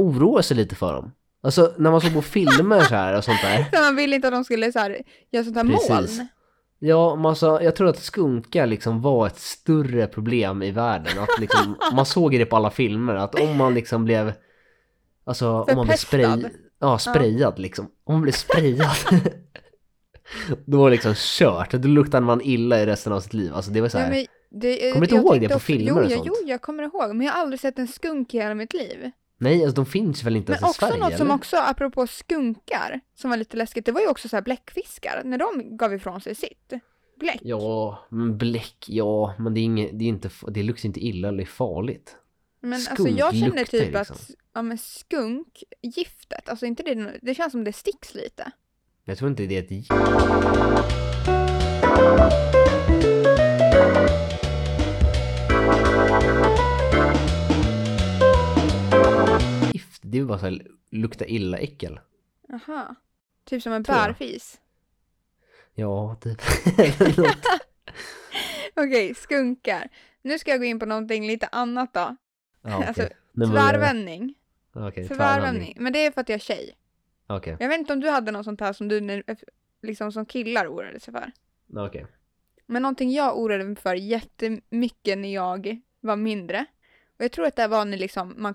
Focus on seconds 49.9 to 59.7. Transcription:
49.90 50.17 G1 medium
49.90 50.81 A3 medium
49.90 50.81 B3 medium
49.90 50.82 D4 medium
49.90 50.81 F4 medium
49.90 50.82 G4 medium
49.90 50.04 B4 medium
50.06 ride soft
50.18 50.53 F1 medium
50.18 kick soft
50.18 hi-hat pedal medium
50.18 ride medium
50.42 ride soft
50.54 50.88 A1 medium
50.54 kick soft
50.54 ride medium
50.77 ride medium
50.89 51.24 B1 medium
50.89 kick soft
50.89 hi-hat pedal medium
50.89 ride medium
51.12 ride soft
51.24 51.59 D2 medium
51.24 51.80 F#4 medium
51.24 kick soft
51.24 ride medium
51.48 ride medium
51.60 51.81 E2 medium
51.60 kick soft
51.60 hi-hat pedal medium
51.60 ride medium
51.82 51.89 E2 soft
51.82 52.28 A3 medium
51.82 52.28 C4 medium
51.82 52.28 D4 medium
51.82 52.28 E4 medium
51.82 52.28 F#4 medium
51.82 51.96 B4 medium
51.82 ride soft
51.95 52.30 F#2 medium
51.95 52.18 C5 medium
51.95 kick soft
51.95 ride medium
52.18 52.33 E5 loud
52.18 kick medium
52.18 ride medium
52.30 52.65 D2 medium
52.30 52.53 D5 medium
52.30 kick soft
52.30 hi-hat pedal medium
52.30 ride medium
52.53 52.68 C5 medium
52.53 ride soft
52.66 52.77 F#2 medium
52.66 52.89 C#5 medium
52.66 kick soft
52.66 snare soft
52.66 ride medium
52.78 52.90 E2 medium
52.88 53.01 C#2 medium
52.88 53.01 E4 soft
52.88 kick medium
52.88 ride soft
53.01 53.36 C#3 medium
53.01 53.25 A4 medium
53.01 kick soft
53.01 hi-hat pedal medium
53.01 ride medium
53.24 53.37 C#5 medium
53.24 ride soft
53.36 53.71 B2 medium
53.36 53.60 D#5 medium
53.36 kick soft
53.36 ride medium
53.59 53.73 E5 medium
53.59 ride soft
53.72 54.06 F#2 medium
53.72 54.07 A3 medium
53.72 54.07 C4 medium
53.72 54.08 D#4 medium
53.72 54.08 F#4 medium
53.72 54.08 B4 medium
53.72 53.95 C#5 medium
53.72 kick soft
53.72 hi-hat pedal medium
53.72 ride medium
53.94 54.75 D5 medium
53.94 ride soft
54.07 54.28 E2 medium
54.07 kick soft
54.07 ride medium
54.30 54.36 E2 soft
54.30 ride soft
54.43 54.77 D2 medium
54.43 kick soft
54.43 hi-hat pedal medium
54.43 ride medium
54.65 ride soft
54.78 55.13 G1 medium
54.78 kick soft
54.78 snare soft
54.78 ride medium
55.01 kick medium
55.01 ride medium
55.14 55.48 B1 medium
55.14 kick soft
55.14 hi-hat pedal medium
55.14 ride medium
55.37 ride soft
55.49 55.84 A1 medium
55.49 56.48 A3 medium
55.49 56.48 C#4 medium
55.49 56.48 E4 medium
55.49 56.48 G4 medium
55.49 56.49 B4 medium
55.49 kick soft
55.49 ride medium
55.72 snare soft
55.72 ride medium
55.85 56.19 G1 medium
55.85 kick soft
55.85 hi-hat pedal medium
55.85 ride medium
56.08 ride soft
56.21 56.55 B1 medium
56.21 kick soft
56.21 ride medium
56.44 56.56 A4 medium
56.44 ride medium
56.56 56.90 C#2 medium
56.56 56.79 B4 medium
56.56 kick soft
56.56 hi-hat pedal medium
56.56 ride medium
56.79 57.63 C5 medium
56.79 ride soft
56.92 57.26 D2 medium
56.92 57.12 A3 medium
56.92 57.12 D4 medium
56.92 57.12 E4 medium
56.92 57.12 F#4 medium
56.92 57.13 C5 medium
56.92 kick soft
56.92 ride medium
57.14 snare soft
57.14 ride soft
57.27 57.61 E2 medium
57.27 kick soft
57.27 hi-hat pedal medium
57.27 ride medium
57.50 snare medium
57.50 ride soft
57.63 57.97 A2 medium
57.63 kick soft
57.63 ride medium
57.85 ride medium
57.98 58.32 F#2 medium
57.98 kick soft
57.98 hi-hat pedal medium
57.98 ride medium
58.21 58.35 C5 loud
58.21 ride soft
58.33 58.68 E2 medium
58.33 58.92 B4 medium
58.33 kick soft
58.33 ride medium
58.57 snare medium
58.57 ride medium
58.69 59.03 G2 medium
58.69 kick soft
58.69 hi-hat pedal medium
58.69 ride medium
58.91 59.37 A3 medium
58.91 59.37 C#4 medium
58.91 59.37 E4 medium
58.91 59.38 G4 medium
58.91 59.25 C5 medium
58.91 ride medium
59.04 59.16 A2 medium
59.04 kick soft
59.04 ride medium
59.17 59.28 G2 medium
59.27 59.39 E2 medium
59.27 59.35 A4 medium
59.27 ride medium
59.40 59.72 B2 medium
59.40 kick soft
59.40 hi-hat pedal soft
59.40 ride medium
59.62 snare soft
59.62 ride medium

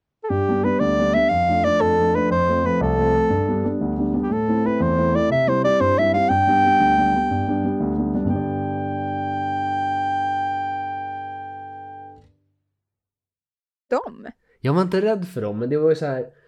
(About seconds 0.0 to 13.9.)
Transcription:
0.24 0.31 A4 medium
0.30 0.63 G2 soft
0.30 0.66 G4 medium
0.49 0.62 G3 soft
0.49 0.63 B3 soft
0.49 0.63 D4 soft
0.64 0.92 G3 soft
0.64 0.92 B3 soft
0.64 0.92 D4 soft
0.64 0.81 B4 medium
0.79 1.14 D2 medium
0.79 1.16 D5 medium
0.99 1.13 G3 soft
0.99 1.13 B3 soft
0.99 1.14 D4 soft
1.14 1.27 G3 soft
1.14 1.27 B3 soft
1.14 1.28 D4 soft
1.14 1.31 E5 medium
1.29 1.64 F2 medium
1.29 1.66 F5 medium
1.48 1.63 F3 soft
1.48 1.64 A3 soft
1.48 1.64 D4 soft
1.64 1.92 F3 soft
1.64 1.92 A3 soft
1.64 1.93 D4 soft
1.64 1.83 D5 medium
1.81 2.14 F2 medium
1.81 2.17 A4 medium
2.00 2.14 F3 soft
2.00 2.14 A3 soft
2.00 2.14 D4 soft
2.15 2.28 F3 soft
2.15 2.28 A3 soft
2.15 2.28 D4 soft
2.15 2.31 B4 medium
2.30 2.64 F2 medium
2.30 2.67 C5 medium
2.49 2.62 F3 soft
2.49 2.63 A3 soft
2.49 2.63 C4 soft
2.64 2.92 F3 soft
2.64 2.92 A3 soft
2.64 2.92 C4 soft
2.64 2.81 B4 medium
2.81 3.14 C2 medium
2.81 3.77 A4 medium
2.98 3.13 F3 soft
2.98 3.13 A3 soft
2.98 3.14 C4 soft
3.14 3.27 F3 soft
3.14 3.27 A3 soft
3.14 3.27 C4 soft
3.30 3.63 G2 medium
3.49 3.63 G3 soft
3.49 3.63 B3 soft
3.49 3.63 D4 soft
3.64 3.92 G3 soft
3.64 3.92 B3 soft
3.64 3.92 D4 soft
3.81 4.14 D2 medium
3.98 4.12 G3 soft
3.98 4.12 B3 soft
3.98 4.13 D4 soft
4.14 4.27 G3 soft
4.14 4.27 B3 soft
4.14 4.27 D4 soft
4.23 4.34 G4 medium
4.30 4.63 A2 medium
4.30 4.68 A4 medium
4.48 4.63 A3 soft
4.48 4.63 C4 soft
4.48 4.63 E4 soft
4.64 4.91 A3 soft
4.64 4.92 C4 soft
4.64 4.92 E4 medium
4.64 4.84 B4 medium
4.80 5.13 E2 medium
4.80 5.17 C5 medium
4.97 5.12 A3 soft
4.97 5.13 C4 soft
4.97 5.13 E4 medium
5.14 5.27 A3 soft
5.14 5.27 C4 soft
5.14 5.27 E4 soft
5.14 5.31 D5 medium
5.30 5.63 C3 medium
5.30 5.50 E5 medium
5.47 5.63 G3 soft
5.47 5.63 C4 soft
5.47 5.63 E4 soft
5.47 5.64 C5 medium
5.64 5.91 G3 soft
5.64 5.92 C4 soft
5.64 5.92 E4 soft
5.64 5.82 D5 medium
5.80 6.13 G2 medium
5.80 6.00 C5 medium
5.99 6.13 G3 soft
5.99 6.13 C4 soft
5.99 6.14 E4 soft
5.99 6.13 E5 loud
6.14 6.27 G3 soft
6.14 6.27 C4 soft
6.14 6.27 E4 soft
6.14 6.31 F5 medium
6.29 6.63 G2 medium
6.29 7.98 G5 loud
6.47 6.62 G3 soft
6.47 6.63 B3 soft
6.47 6.63 D4 soft
6.64 6.91 G3 soft
6.64 6.92 B3 soft
6.64 6.92 D4 soft
6.80 7.13 D2 medium
6.98 7.13 G3 soft
6.98 7.13 B3 soft
6.98 7.14 D4 soft
7.14 7.41 G3 soft
7.14 7.42 B3 soft
7.14 7.42 D4 soft
7.31 7.63 G2 soft
7.48 7.63 G3 soft
7.48 7.63 B3 soft
7.48 7.64 D4 soft
7.64 7.91 G3 soft
7.64 7.92 B3 soft
7.64 7.92 D4 soft
7.80 8.13 D2 medium
7.98 8.13 G3 soft
7.98 8.12 B3 soft
7.98 8.13 D4 soft
8.14 8.26 G3 soft
8.14 8.26 B3 soft
8.14 8.27 D4 soft
8.24 12.11 G2 soft
8.24 12.14 D3 soft
8.29 12.16 B3 soft
8.29 12.18 D4 soft
8.29 12.20 G4 soft
8.29 12.17 G5 medium
8.35 12.22 D5 soft

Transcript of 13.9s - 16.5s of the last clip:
dem? Jag var inte rädd för dem, men det var ju så här.